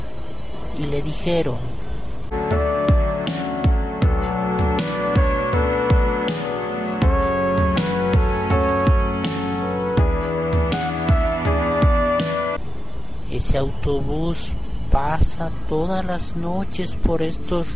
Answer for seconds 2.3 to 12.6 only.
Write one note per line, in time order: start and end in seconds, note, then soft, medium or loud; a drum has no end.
2.30 3.99 D2 medium
2.30 3.99 D3 medium
2.30 9.94 F#3 medium
2.30 3.99 A3 medium
2.30 3.26 C#4 medium
2.30 2.51 D4 medium
2.30 3.27 F#4 medium
2.30 2.54 A4 medium
2.51 3.23 A3 medium
2.51 3.23 D4 medium
2.51 3.23 A4 medium
2.51 3.28 D5 medium
2.51 floor tom medium
2.89 kick medium
3.26 3.98 C#4 medium
3.26 3.99 D4 medium
3.26 3.99 F#4 medium
3.26 snare loud
3.64 4.81 A4 medium
3.64 kick medium
4.02 6.98 B1 medium
4.02 6.99 B2 medium
4.02 6.98 B2 medium
4.02 9.94 A3 medium
4.02 4.74 B3 medium
4.02 6.99 D4 medium
4.02 4.74 D4 medium
4.02 4.74 A4 medium
4.02 kick loud
4.02 floor tom loud
4.59 floor tom medium
4.78 5.49 B3 medium
4.78 5.49 D4 medium
4.78 5.50 B4 medium
4.78 5.16 D5 loud
4.78 snare loud
5.15 5.55 C#5 loud
5.15 kick medium
5.15 floor tom medium
5.53 6.24 B3 medium
5.53 6.24 D4 medium
5.53 6.24 A4 medium
5.53 6.65 B4 medium
5.53 floor tom medium
5.90 kick medium
6.28 6.98 B3 medium
6.28 6.98 D4 medium
6.28 6.99 G#4 medium
6.28 snare loud
7.02 9.94 F#1 medium
7.02 9.95 F#2 medium
7.02 9.94 F#2 medium
7.02 9.95 C#4 medium
7.02 7.72 C#4 medium
7.02 7.73 F#4 medium
7.02 7.73 A4 medium
7.02 7.79 C#5 loud
7.02 kick loud
7.02 floor tom medium
7.58 floor tom medium
7.76 8.46 C#4 medium
7.76 8.46 F#4 medium
7.76 8.47 B4 medium
7.76 8.17 B4 medium
7.76 snare loud
8.13 8.51 A4 medium
8.13 kick medium
8.13 floor tom medium
8.50 9.20 C#4 medium
8.50 9.20 F#4 medium
8.50 9.21 A4 medium
8.50 9.21 C#5 medium
8.50 floor tom medium
8.87 kick medium
9.24 9.94 C#4 medium
9.24 9.94 F#4 medium
9.24 9.94 A4 medium
9.24 snare loud
9.63 10.68 B4 medium
9.97 12.57 E2 medium
9.97 12.57 E3 medium
9.97 12.57 B3 medium
9.97 10.68 D4 medium
9.97 12.57 D4 medium
9.97 10.68 E4 medium
9.97 10.68 G#4 medium
9.97 kick medium
9.97 floor tom medium
10.53 floor tom medium
10.71 11.42 D4 medium
10.71 11.42 E4 medium
10.71 11.42 G#4 medium
10.71 10.89 F#5 loud
10.71 snare loud
11.08 11.41 E5 loud
11.08 kick medium
11.08 floor tom medium
11.41 11.48 E5 medium
11.45 12.16 D4 medium
11.45 12.16 E4 medium
11.45 12.16 G#4 medium
11.45 12.57 D5 loud
11.45 floor tom medium
11.82 kick medium
12.18 12.57 D4 medium
12.18 12.57 E4 medium
12.18 12.57 B4 medium
12.18 snare loud